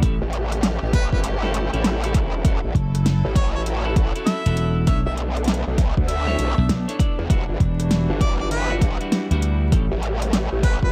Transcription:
0.02 slap bass A1, string section A3 C#4 G4, clean electric guitar C#4 E4 G4 A4, kick, closed hi-hat
0.22 wobble bass A1
0.33 closed hi-hat
0.52 cross-stick, closed hi-hat
0.63 snare, closed hi-hat
0.83 wobble bass A1
0.93 harmonica B4, kick, snare, closed hi-hat
1.12 wobble bass G1, harmonica B4, kick
1.24 closed hi-hat
1.43 clean electric guitar C#4 E4 G4 A4, snare
1.54 closed hi-hat
1.73 wobble bass A1, clean electric guitar C#4 E4 G4 A4, closed hi-hat
1.84 snare, closed hi-hat
2.04 clean electric guitar C#4 E4 G4 A4, closed hi-hat
2.14 kick, closed hi-hat
2.45 wobble bass F#1, string section F#3 E4 A4, clean electric guitar C#4 E4 F#4 A4, kick, closed hi-hat
2.64 wobble bass A1
2.75 slap bass F#1, kick, closed hi-hat
2.95 cross-stick, closed hi-hat
3.06 snare, closed hi-hat
3.25 wobble bass A1
3.35 harmonica C#5, kick, closed hi-hat
3.55 harmonica C#5
3.66 closed hi-hat
3.85 clean electric guitar C#4 E4 F#4 A4
3.96 kick, closed hi-hat
4.16 clean electric guitar C#4 E4 F#4 A4, closed hi-hat
4.26 harmonica E5, snare, closed hi-hat
4.46 slap bass E1, clean electric guitar C#4 E4 F#4 A4, closed hi-hat
4.57 closed hi-hat
4.87 slap bass B1, string section A3 B3 D4, clean electric guitar D4 E4 A4 C#5, harmonica E5, kick, closed hi-hat
5.06 wobble bass B1, harmonica E5
5.17 closed hi-hat
5.37 cross-stick, closed hi-hat
5.44 snare, closed hi-hat
5.48 closed hi-hat
5.54 closed hi-hat
5.67 wobble bass B1
5.78 kick, snare, closed hi-hat
5.97 wobble bass D2, kick
6.08 harmonica E5, closed hi-hat
6.27 clean electric guitar D4 E4 A4 C#5, snare
6.39 wobble bass B1, closed hi-hat
6.58 slap bass B1
6.69 slap bass B1, snare, closed hi-hat
6.88 clean electric guitar D4 E4 A4 C#5, closed hi-hat
6.99 clean electric guitar D4 E4 A4 D5, kick, closed hi-hat
7.19 wobble bass E2
7.29 wobble bass E1, string section E3 G3 F#4, clean electric guitar G3 D4 E4 F#4, kick, closed hi-hat
7.49 wobble bass G1
7.60 slap bass E1, kick, closed hi-hat
7.80 cross-stick, closed hi-hat
7.91 snare, closed hi-hat
8.10 wobble bass G1
8.21 harmonica D5, kick, closed hi-hat
8.40 harmonica D5
8.51 harmonica B4, closed hi-hat
8.70 clean electric guitar G3 D4 E4 F#4
8.81 kick, closed hi-hat
9.00 clean electric guitar G3 D4 E4 F#4, closed hi-hat
9.12 snare, closed hi-hat
9.31 slap bass D2, clean electric guitar G3 D4 E4 F#4, closed hi-hat
9.42 closed hi-hat
9.72 slap bass A1, string section A3 C#4, clean electric guitar C#4 E4 G4 A4, kick, closed hi-hat
9.92 wobble bass A1
10.03 closed hi-hat
10.22 cross-stick, closed hi-hat
10.33 snare, closed hi-hat
10.52 wobble bass A1
10.63 harmonica B4, kick, snare, closed hi-hat
10.82 wobble bass G1, harmonica B4, kick

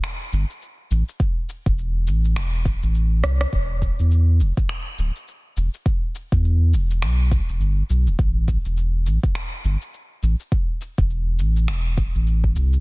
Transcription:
0.04 finger snap, cabasa
0.32 sub bass G1, cabasa
0.50 cabasa
0.62 cabasa
0.91 sub bass A1, cabasa
1.09 cabasa
1.20 kick, cabasa
1.49 cabasa
1.66 sub bass E1, kick, cabasa
1.78 cabasa
2.07 sub bass A1, cabasa
2.25 cabasa
2.36 sub bass E1, finger snap, cabasa
2.65 kick, cabasa
2.83 sub bass A1, cabasa
2.95 cabasa
3.24 sub bass C2, cross-stick, cabasa
3.41 cross-stick, cabasa
3.53 sub bass E1, kick, cabasa
3.82 kick, cabasa
3.99 sub bass E2, cabasa
4.11 cabasa
4.40 sub bass E1, cabasa
4.57 kick, cabasa
4.69 finger snap, cabasa
4.98 sub bass D1, cabasa
5.16 cabasa
5.28 cabasa
5.57 sub bass E1, cabasa
5.74 cabasa
5.86 kick, cabasa
6.15 cabasa
6.32 sub bass E2, kick, cabasa
6.45 cabasa
6.73 sub bass E1, cabasa
6.91 cabasa
7.02 sub bass B1, finger snap, cabasa
7.32 kick, cabasa
7.49 sub bass E1, cabasa
7.60 sub bass G1, cabasa
7.90 sub bass B1, cabasa
8.07 sub bass D1, cabasa
8.19 sub bass A1, kick, cabasa
8.48 kick, cabasa
8.65 sub bass E1, cabasa
8.77 cabasa
9.06 sub bass A1, cabasa
9.23 kick, cabasa
9.35 finger snap, cabasa
9.64 sub bass G1, cabasa
9.82 cabasa
9.94 cabasa
10.23 sub bass A1, cabasa
10.40 cabasa
10.52 kick, cabasa
10.81 cabasa
10.98 sub bass E1, kick, cabasa
11.10 cabasa
11.39 sub bass A1, cabasa
11.57 cabasa
11.68 sub bass E1, finger snap, cabasa
11.98 kick, cabasa
12.15 sub bass A1, cabasa
12.27 cabasa
12.44 kick
12.56 sub bass C2, cabasa
12.73 cabasa

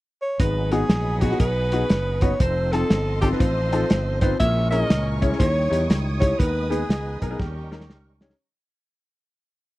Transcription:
0.22 alto saxophone C#5
0.39 fingered electric bass G#1, upright piano G#2, tonewheel organ F#3 B3 D#4 G#4, alto saxophone B4, string section D#5 F#5 G#5 B5, kick, closed hi-hat
0.72 upright piano B3 D#4 F#4 G#4, alto saxophone G#4, snare, closed hi-hat
0.89 fingered electric bass A#1, snare, closed hi-hat
1.21 upright piano B3 D#4 F#4 G#4, alto saxophone F#4, kick, closed hi-hat
1.31 upright piano B3 D#4 F#4 G#4, snare
1.40 fingered electric bass B1, alto saxophone B4, kick, closed hi-hat
1.72 upright piano B3 D#4 F#4 G#4, closed hi-hat
1.90 fingered electric bass F#1, snare, closed hi-hat
2.21 upright piano B3 D#4 F#4 B4, alto saxophone C#5, kick, closed hi-hat
2.40 fingered electric bass F1, tonewheel organ F3 C4 D#4 A4, alto saxophone C5, string section D#5 F5 A5 C6, kick, closed hi-hat
2.72 upright piano C4 D#4 F4 A4, alto saxophone A4, snare, closed hi-hat
2.90 fingered electric bass G1, snare, closed hi-hat
3.22 upright piano C4 D#4 F4 A4, alto saxophone G4, kick, closed hi-hat
3.32 upright piano C4 D#4 F4 B4, snare
3.40 fingered electric bass A1, alto saxophone C5, kick, closed hi-hat
3.72 upright piano C4 D#4 F4 A4, closed hi-hat
3.90 fingered electric bass G1, snare, closed hi-hat
4.21 upright piano C4 D#4 F4 B4, alto saxophone C5, kick, closed hi-hat
4.39 fingered electric bass A#1, upright piano A#2, tonewheel organ G#3 C#4 E4 A4, string section C#5 G#5 A#5 C#6, alto saxophone E5, kick, closed hi-hat
4.46 tonewheel organ A#4
4.71 upright piano C#4 E4 G#4 A#4, alto saxophone D#5, closed hi-hat
4.90 fingered electric bass C#2, snare, closed hi-hat
5.21 upright piano C#4 E4 G#4 C#5, kick, closed hi-hat
5.30 upright piano C#4 E4 G#4 C#5, snare
5.39 fingered electric bass D#2, upright piano D#3, tonewheel organ G3 D#4 E4 C#5, alto saxophone C#5, string section G5 D#6, kick, closed hi-hat
5.70 fingered electric bass E2, upright piano D#4 E4 G4 C#5, closed hi-hat
5.90 fingered electric bass C#2, snare, closed hi-hat
6.20 upright piano D#4 E4 G4 C#5, alto saxophone C#5, kick, closed hi-hat
6.38 fingered electric bass D#2, upright piano D#3, tonewheel organ G#3 B3 D#4 A#4, alto saxophone B4, string section D#5 G#5 B5, kick, closed hi-hat
6.45 tonewheel organ B4
6.70 upright piano B3 D#4 G#4 B4, alto saxophone G#4, closed hi-hat
6.89 fingered electric bass C#2, snare, closed hi-hat
7.21 fingered electric bass B1, upright piano B3 D#4 G#4 A#4, alto saxophone G#4, kick, closed hi-hat
7.30 upright piano B3 D#4 G#4 A#4
7.39 fingered electric bass D#2, upright piano D#3, tonewheel organ G3 C#4 D#4 A#4, alto saxophone G4, string section G5 A#5 C#6, kick, snare
7.71 upright piano C#4 D#4 G4 A#4, snare
7.81 snare
7.90 fingered electric bass C#2, snare
8.21 upright piano C#4 D#4 G4 C#5, snare
8.30 snare

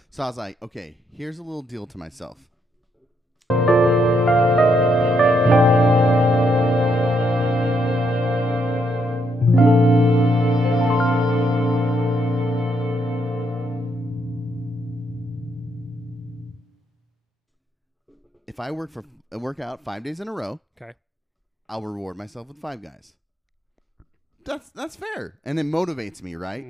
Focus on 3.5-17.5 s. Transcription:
Already playing: tine electric piano A#2 D3 F3 C4 F4 A4 A#4 C5 D5, saxophone section D3 A#3 C4 C5
3.68 tine electric piano F4 A4 D5
4.27 tine electric piano F5
4.58 tine electric piano D#5
5.19 tine electric piano D5
5.45 tine electric piano A#2 F3 C4 D4
5.50 tine electric piano A4 C5 D5 G5
9.41 tine electric piano A#2
9.48 tine electric piano F3
9.53 saxophone section D3 A#3 C4 A4, tine electric piano C4
9.58 tine electric piano D4 F5
9.67 tine electric piano A4
10.65 tine electric piano C5
10.72 tine electric piano F5
10.81 tine electric piano A5
10.90 tine electric piano C6
11.00 tine electric piano F6

